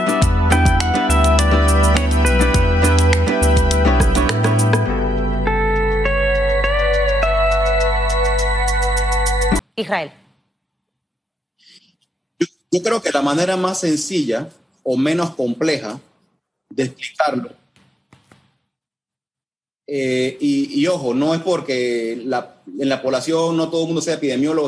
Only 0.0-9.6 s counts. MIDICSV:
0, 0, Header, 1, 7, 480
1, 0, Start_track
1, 0, Tempo, 582524
1, 180, Time_signature, 4, 2, 24, 8
1, 7904, End_track
2, 0, Start_track
2, 0, Title_t, "Synth texture"
2, 0, Program_c, 0, 99
2, 4016, Note_on_c, 0, 95, 74
2, 7904, Note_off_c, 0, 95, 0
2, 7904, End_track
3, 0, Start_track
3, 0, Title_t, "Ambient pad"
3, 0, Program_c, 1, 92
3, 0, Note_on_c, 1, 71, 82
3, 0, Note_on_c, 1, 76, 73
3, 0, Note_on_c, 1, 78, 73
3, 0, Note_on_c, 1, 81, 89
3, 145, Note_off_c, 1, 78, 0
3, 146, Note_off_c, 1, 81, 0
3, 147, Note_off_c, 1, 71, 0
3, 147, Note_off_c, 1, 76, 0
3, 175, Note_on_c, 1, 71, 80
3, 178, Note_on_c, 1, 79, 74
3, 179, Note_on_c, 1, 76, 75
3, 3984, Note_off_c, 1, 71, 0
3, 3986, Note_off_c, 1, 76, 0
3, 3986, Note_off_c, 1, 79, 0
3, 4012, Note_on_c, 1, 81, 69
3, 4014, Note_on_c, 1, 85, 80
3, 4015, Note_on_c, 1, 71, 74
3, 4016, Note_on_c, 1, 78, 69
3, 7823, Note_off_c, 1, 81, 0
3, 7824, Note_off_c, 1, 71, 0
3, 7824, Note_off_c, 1, 85, 0
3, 7842, Note_on_c, 1, 74, 75
3, 7846, Note_on_c, 1, 88, 85
3, 7904, Note_off_c, 1, 74, 0
3, 7904, Note_off_c, 1, 78, 0
3, 7904, Note_off_c, 1, 88, 0
3, 7904, End_track
4, 0, Start_track
4, 0, Title_t, "Pedal steel guitar"
4, 0, Program_c, 2, 26
4, 0, Note_on_c, 2, 76, 102
4, 169, Note_off_c, 2, 76, 0
4, 429, Note_on_c, 2, 79, 97
4, 664, Note_off_c, 2, 79, 0
4, 668, Note_on_c, 2, 78, 106
4, 901, Note_off_c, 2, 78, 0
4, 904, Note_on_c, 2, 76, 94
4, 1143, Note_on_c, 2, 74, 101
4, 1149, Note_off_c, 2, 76, 0
4, 1619, Note_on_c, 2, 73, 85
4, 1636, Note_off_c, 2, 74, 0
4, 1684, Note_off_c, 2, 73, 0
4, 1852, Note_on_c, 2, 71, 83
4, 3263, Note_off_c, 2, 71, 0
4, 4507, Note_on_c, 2, 69, 67
4, 4988, Note_on_c, 2, 73, 89
4, 4997, Note_off_c, 2, 69, 0
4, 5431, Note_off_c, 2, 73, 0
4, 5470, Note_on_c, 2, 74, 85
4, 5824, Note_off_c, 2, 74, 0
4, 5824, Note_on_c, 2, 73, 85
4, 5956, Note_on_c, 2, 76, 92
4, 5959, Note_off_c, 2, 73, 0
4, 7595, Note_off_c, 2, 76, 0
4, 7904, End_track
5, 0, Start_track
5, 0, Title_t, "Hollow-body jazz guitar"
5, 0, Program_c, 3, 26
5, 52, Note_on_c, 3, 55, 87
5, 56, Note_on_c, 3, 59, 82
5, 63, Note_on_c, 3, 62, 80
5, 70, Note_on_c, 3, 64, 63
5, 70, Note_on_c, 3, 74, 99
5, 386, Note_off_c, 3, 55, 0
5, 389, Note_off_c, 3, 59, 0
5, 392, Note_off_c, 3, 62, 0
5, 394, Note_off_c, 3, 64, 0
5, 395, Note_off_c, 3, 74, 0
5, 413, Note_on_c, 3, 55, 96
5, 419, Note_on_c, 3, 59, 88
5, 424, Note_on_c, 3, 62, 90
5, 431, Note_on_c, 3, 71, 104
5, 432, Note_on_c, 3, 64, 71
5, 749, Note_off_c, 3, 55, 0
5, 752, Note_off_c, 3, 59, 0
5, 755, Note_off_c, 3, 62, 0
5, 757, Note_off_c, 3, 64, 0
5, 759, Note_off_c, 3, 71, 0
5, 771, Note_on_c, 3, 55, 97
5, 776, Note_on_c, 3, 59, 85
5, 781, Note_on_c, 3, 62, 85
5, 786, Note_on_c, 3, 64, 84
5, 791, Note_on_c, 3, 71, 102
5, 1227, Note_off_c, 3, 55, 0
5, 1229, Note_off_c, 3, 59, 0
5, 1232, Note_off_c, 3, 62, 0
5, 1234, Note_off_c, 3, 64, 0
5, 1237, Note_off_c, 3, 71, 0
5, 1246, Note_on_c, 3, 55, 97
5, 1251, Note_on_c, 3, 59, 71
5, 1256, Note_on_c, 3, 62, 86
5, 1262, Note_on_c, 3, 64, 79
5, 1266, Note_on_c, 3, 74, 87
5, 1584, Note_off_c, 3, 55, 0
5, 1585, Note_off_c, 3, 59, 0
5, 1588, Note_off_c, 3, 62, 0
5, 1592, Note_off_c, 3, 64, 0
5, 1593, Note_off_c, 3, 74, 0
5, 1601, Note_on_c, 3, 55, 83
5, 1607, Note_on_c, 3, 59, 79
5, 1609, Note_on_c, 3, 62, 78
5, 1618, Note_on_c, 3, 64, 66
5, 1621, Note_on_c, 3, 71, 92
5, 1943, Note_off_c, 3, 55, 0
5, 1946, Note_off_c, 3, 59, 0
5, 1948, Note_off_c, 3, 62, 0
5, 1949, Note_off_c, 3, 64, 0
5, 1953, Note_off_c, 3, 71, 0
5, 1970, Note_on_c, 3, 55, 84
5, 1973, Note_on_c, 3, 59, 83
5, 1981, Note_on_c, 3, 62, 83
5, 1985, Note_on_c, 3, 64, 77
5, 1993, Note_on_c, 3, 74, 93
5, 2305, Note_off_c, 3, 55, 0
5, 2307, Note_off_c, 3, 59, 0
5, 2311, Note_off_c, 3, 62, 0
5, 2313, Note_off_c, 3, 64, 0
5, 2317, Note_off_c, 3, 74, 0
5, 2322, Note_on_c, 3, 55, 81
5, 2329, Note_on_c, 3, 59, 80
5, 2331, Note_on_c, 3, 62, 92
5, 2337, Note_on_c, 3, 64, 75
5, 2344, Note_on_c, 3, 71, 98
5, 2664, Note_off_c, 3, 55, 0
5, 2665, Note_off_c, 3, 59, 0
5, 2669, Note_off_c, 3, 62, 0
5, 2670, Note_off_c, 3, 64, 0
5, 2674, Note_off_c, 3, 71, 0
5, 2689, Note_on_c, 3, 55, 95
5, 2695, Note_on_c, 3, 59, 85
5, 2698, Note_on_c, 3, 62, 88
5, 2704, Note_on_c, 3, 64, 77
5, 2710, Note_on_c, 3, 71, 109
5, 3146, Note_off_c, 3, 55, 0
5, 3149, Note_off_c, 3, 59, 0
5, 3151, Note_off_c, 3, 62, 0
5, 3153, Note_off_c, 3, 64, 0
5, 3156, Note_off_c, 3, 71, 0
5, 3171, Note_on_c, 3, 55, 94
5, 3177, Note_on_c, 3, 59, 76
5, 3181, Note_on_c, 3, 62, 84
5, 3184, Note_on_c, 3, 64, 82
5, 3192, Note_on_c, 3, 73, 102
5, 3392, Note_off_c, 3, 55, 0
5, 3394, Note_off_c, 3, 59, 0
5, 3397, Note_off_c, 3, 62, 0
5, 3398, Note_off_c, 3, 64, 0
5, 3402, Note_off_c, 3, 73, 0
5, 3417, Note_on_c, 3, 55, 89
5, 3422, Note_on_c, 3, 59, 81
5, 3426, Note_on_c, 3, 62, 77
5, 3430, Note_on_c, 3, 64, 82
5, 3437, Note_on_c, 3, 73, 97
5, 3630, Note_off_c, 3, 55, 0
5, 3632, Note_off_c, 3, 59, 0
5, 3635, Note_off_c, 3, 62, 0
5, 3636, Note_off_c, 3, 64, 0
5, 3640, Note_off_c, 3, 73, 0
5, 3652, Note_on_c, 3, 55, 76
5, 3656, Note_on_c, 3, 59, 69
5, 3662, Note_on_c, 3, 62, 71
5, 3667, Note_on_c, 3, 64, 61
5, 3672, Note_on_c, 3, 73, 90
5, 3990, Note_off_c, 3, 55, 0
5, 4000, Note_on_c, 3, 55, 60
5, 4001, Note_off_c, 3, 59, 0
5, 4006, Note_off_c, 3, 62, 0
5, 4007, Note_off_c, 3, 64, 0
5, 4010, Note_on_c, 3, 59, 53
5, 4011, Note_off_c, 3, 73, 0
5, 4019, Note_on_c, 3, 49, 55
5, 4027, Note_on_c, 3, 66, 58
5, 4038, Note_on_c, 3, 69, 73
5, 7822, Note_off_c, 3, 55, 0
5, 7827, Note_off_c, 3, 59, 0
5, 7831, Note_off_c, 3, 49, 0
5, 7835, Note_off_c, 3, 66, 0
5, 7840, Note_off_c, 3, 69, 0
5, 7841, Note_on_c, 3, 55, 65
5, 7851, Note_on_c, 3, 62, 57
5, 7857, Note_on_c, 3, 64, 64
5, 7868, Note_on_c, 3, 66, 63
5, 7877, Note_on_c, 3, 71, 72
5, 7904, Note_off_c, 3, 55, 0
5, 7904, Note_off_c, 3, 62, 0
5, 7904, Note_off_c, 3, 64, 0
5, 7904, Note_off_c, 3, 66, 0
5, 7904, Note_off_c, 3, 71, 0
5, 7904, End_track
6, 0, Start_track
6, 0, Title_t, "Sub bass"
6, 0, Program_c, 4, 38
6, 179, Note_on_c, 4, 40, 97
6, 750, Note_off_c, 4, 40, 0
6, 894, Note_on_c, 4, 38, 84
6, 1850, Note_on_c, 4, 35, 91
6, 1862, Note_off_c, 4, 38, 0
6, 2056, Note_off_c, 4, 35, 0
6, 2096, Note_on_c, 4, 40, 96
6, 2668, Note_off_c, 4, 40, 0
6, 2809, Note_on_c, 4, 38, 85
6, 3174, Note_on_c, 4, 35, 100
6, 3186, Note_off_c, 4, 38, 0
6, 3505, Note_off_c, 4, 35, 0
6, 3534, Note_on_c, 4, 45, 77
6, 3986, Note_off_c, 4, 45, 0
6, 4013, Note_on_c, 4, 31, 82
6, 7833, Note_off_c, 4, 31, 0
6, 7854, Note_on_c, 4, 31, 87
6, 7904, Note_off_c, 4, 31, 0
6, 7904, End_track
7, 0, Start_track
7, 0, Title_t, "Drums"
7, 74, Note_on_c, 9, 69, 30
7, 156, Note_off_c, 9, 69, 0
7, 179, Note_on_c, 9, 36, 112
7, 184, Note_on_c, 9, 42, 68
7, 191, Note_on_c, 9, 69, 42
7, 261, Note_off_c, 9, 36, 0
7, 266, Note_off_c, 9, 42, 0
7, 273, Note_off_c, 9, 69, 0
7, 428, Note_on_c, 9, 69, 68
7, 511, Note_off_c, 9, 69, 0
7, 539, Note_on_c, 9, 36, 104
7, 546, Note_on_c, 9, 42, 48
7, 554, Note_on_c, 9, 69, 29
7, 621, Note_off_c, 9, 36, 0
7, 629, Note_off_c, 9, 42, 0
7, 636, Note_off_c, 9, 69, 0
7, 662, Note_on_c, 9, 26, 95
7, 662, Note_on_c, 9, 42, 63
7, 670, Note_on_c, 9, 69, 38
7, 745, Note_off_c, 9, 26, 0
7, 745, Note_off_c, 9, 42, 0
7, 752, Note_off_c, 9, 69, 0
7, 785, Note_on_c, 9, 42, 31
7, 868, Note_off_c, 9, 42, 0
7, 910, Note_on_c, 9, 69, 72
7, 992, Note_off_c, 9, 69, 0
7, 1025, Note_on_c, 9, 42, 41
7, 1032, Note_on_c, 9, 69, 29
7, 1107, Note_off_c, 9, 42, 0
7, 1115, Note_off_c, 9, 69, 0
7, 1144, Note_on_c, 9, 42, 75
7, 1151, Note_on_c, 9, 69, 45
7, 1226, Note_off_c, 9, 42, 0
7, 1234, Note_off_c, 9, 69, 0
7, 1389, Note_on_c, 9, 69, 73
7, 1472, Note_off_c, 9, 69, 0
7, 1511, Note_on_c, 9, 69, 31
7, 1594, Note_off_c, 9, 69, 0
7, 1620, Note_on_c, 9, 26, 94
7, 1620, Note_on_c, 9, 42, 68
7, 1627, Note_on_c, 9, 69, 43
7, 1702, Note_off_c, 9, 26, 0
7, 1702, Note_off_c, 9, 42, 0
7, 1710, Note_off_c, 9, 69, 0
7, 1741, Note_on_c, 9, 42, 30
7, 1748, Note_on_c, 9, 69, 26
7, 1823, Note_off_c, 9, 42, 0
7, 1831, Note_off_c, 9, 69, 0
7, 1865, Note_on_c, 9, 69, 72
7, 1948, Note_off_c, 9, 69, 0
7, 1986, Note_on_c, 9, 69, 30
7, 2068, Note_off_c, 9, 69, 0
7, 2095, Note_on_c, 9, 36, 112
7, 2096, Note_on_c, 9, 42, 67
7, 2104, Note_on_c, 9, 69, 44
7, 2178, Note_off_c, 9, 36, 0
7, 2179, Note_off_c, 9, 42, 0
7, 2186, Note_off_c, 9, 69, 0
7, 2345, Note_on_c, 9, 69, 72
7, 2427, Note_off_c, 9, 69, 0
7, 2460, Note_on_c, 9, 42, 44
7, 2467, Note_on_c, 9, 69, 31
7, 2543, Note_off_c, 9, 42, 0
7, 2550, Note_off_c, 9, 69, 0
7, 2579, Note_on_c, 9, 26, 97
7, 2579, Note_on_c, 9, 42, 64
7, 2587, Note_on_c, 9, 69, 44
7, 2662, Note_off_c, 9, 26, 0
7, 2662, Note_off_c, 9, 42, 0
7, 2669, Note_off_c, 9, 69, 0
7, 2702, Note_on_c, 9, 42, 29
7, 2784, Note_off_c, 9, 42, 0
7, 2825, Note_on_c, 9, 69, 75
7, 2908, Note_off_c, 9, 69, 0
7, 2937, Note_on_c, 9, 36, 56
7, 2942, Note_on_c, 9, 42, 43
7, 2949, Note_on_c, 9, 69, 28
7, 3020, Note_off_c, 9, 36, 0
7, 3024, Note_off_c, 9, 42, 0
7, 3031, Note_off_c, 9, 69, 0
7, 3057, Note_on_c, 9, 42, 73
7, 3065, Note_on_c, 9, 69, 42
7, 3140, Note_off_c, 9, 42, 0
7, 3147, Note_off_c, 9, 69, 0
7, 3296, Note_on_c, 9, 36, 91
7, 3298, Note_on_c, 9, 37, 57
7, 3306, Note_on_c, 9, 69, 70
7, 3378, Note_off_c, 9, 36, 0
7, 3381, Note_off_c, 9, 37, 0
7, 3388, Note_off_c, 9, 69, 0
7, 3422, Note_on_c, 9, 42, 30
7, 3429, Note_on_c, 9, 69, 31
7, 3504, Note_off_c, 9, 42, 0
7, 3511, Note_off_c, 9, 69, 0
7, 3537, Note_on_c, 9, 26, 93
7, 3537, Note_on_c, 9, 37, 75
7, 3537, Note_on_c, 9, 42, 63
7, 3544, Note_on_c, 9, 69, 42
7, 3619, Note_off_c, 9, 26, 0
7, 3619, Note_off_c, 9, 37, 0
7, 3619, Note_off_c, 9, 42, 0
7, 3627, Note_off_c, 9, 69, 0
7, 3661, Note_on_c, 9, 37, 70
7, 3661, Note_on_c, 9, 42, 31
7, 3669, Note_on_c, 9, 69, 28
7, 3744, Note_off_c, 9, 37, 0
7, 3744, Note_off_c, 9, 42, 0
7, 3751, Note_off_c, 9, 69, 0
7, 3783, Note_on_c, 9, 69, 72
7, 3866, Note_off_c, 9, 69, 0
7, 3900, Note_on_c, 9, 37, 86
7, 3907, Note_on_c, 9, 69, 31
7, 3982, Note_off_c, 9, 37, 0
7, 3990, Note_off_c, 9, 69, 0
7, 4024, Note_on_c, 9, 69, 37
7, 4106, Note_off_c, 9, 69, 0
7, 4263, Note_on_c, 9, 69, 62
7, 4345, Note_off_c, 9, 69, 0
7, 4386, Note_on_c, 9, 69, 27
7, 4469, Note_off_c, 9, 69, 0
7, 4505, Note_on_c, 9, 69, 36
7, 4587, Note_off_c, 9, 69, 0
7, 4742, Note_on_c, 9, 69, 64
7, 4825, Note_off_c, 9, 69, 0
7, 4871, Note_on_c, 9, 69, 26
7, 4953, Note_off_c, 9, 69, 0
7, 4989, Note_on_c, 9, 69, 40
7, 5071, Note_off_c, 9, 69, 0
7, 5230, Note_on_c, 9, 69, 71
7, 5313, Note_off_c, 9, 69, 0
7, 5353, Note_on_c, 9, 69, 30
7, 5435, Note_off_c, 9, 69, 0
7, 5473, Note_on_c, 9, 69, 36
7, 5555, Note_off_c, 9, 69, 0
7, 5593, Note_on_c, 9, 69, 26
7, 5675, Note_off_c, 9, 69, 0
7, 5715, Note_on_c, 9, 69, 69
7, 5798, Note_off_c, 9, 69, 0
7, 5837, Note_on_c, 9, 69, 28
7, 5919, Note_off_c, 9, 69, 0
7, 5951, Note_on_c, 9, 69, 41
7, 6033, Note_off_c, 9, 69, 0
7, 6191, Note_on_c, 9, 69, 69
7, 6273, Note_off_c, 9, 69, 0
7, 6311, Note_on_c, 9, 69, 31
7, 6394, Note_off_c, 9, 69, 0
7, 6431, Note_on_c, 9, 69, 41
7, 6513, Note_off_c, 9, 69, 0
7, 6670, Note_on_c, 9, 69, 69
7, 6752, Note_off_c, 9, 69, 0
7, 6794, Note_on_c, 9, 69, 30
7, 6877, Note_off_c, 9, 69, 0
7, 6910, Note_on_c, 9, 69, 44
7, 6993, Note_off_c, 9, 69, 0
7, 7152, Note_on_c, 9, 69, 74
7, 7234, Note_off_c, 9, 69, 0
7, 7270, Note_on_c, 9, 69, 30
7, 7352, Note_off_c, 9, 69, 0
7, 7391, Note_on_c, 9, 69, 40
7, 7474, Note_off_c, 9, 69, 0
7, 7515, Note_on_c, 9, 69, 29
7, 7597, Note_off_c, 9, 69, 0
7, 7634, Note_on_c, 9, 69, 72
7, 7716, Note_off_c, 9, 69, 0
7, 7758, Note_on_c, 9, 69, 29
7, 7840, Note_off_c, 9, 69, 0
7, 7875, Note_on_c, 9, 69, 41
7, 7904, Note_off_c, 9, 69, 0
7, 7904, End_track
0, 0, End_of_file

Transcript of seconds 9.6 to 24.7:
Israel? Yo creo que la manera más sencilla o menos compleja de explicarlo eh, y, ojo, no es porque en la población no todo el mundo sea epidemiólogo